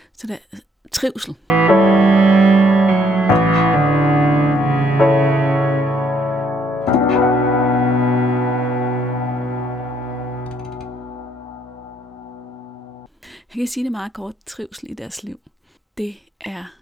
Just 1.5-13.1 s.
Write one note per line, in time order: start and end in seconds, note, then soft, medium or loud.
1.50 3.26 A1 medium
1.50 1.69 E3 medium
1.67 2.90 G3 medium
1.67 3.26 E4 soft
1.67 3.26 A4 soft
1.67 3.27 C#5 soft
2.89 3.31 F#3 medium
3.29 6.83 A1 medium
3.29 3.75 E3 medium
3.73 4.57 D3 medium
4.55 6.39 C#3 medium
4.99 6.83 E4 soft
4.99 6.83 A4 soft
4.99 6.84 C#5 soft
6.86 10.40 B1 soft
6.86 10.39 B2 soft
6.94 10.47 B2 soft
7.01 10.54 D4 soft
7.08 10.61 F#4 soft
7.15 10.68 B4 soft
7.22 10.75 F#5 soft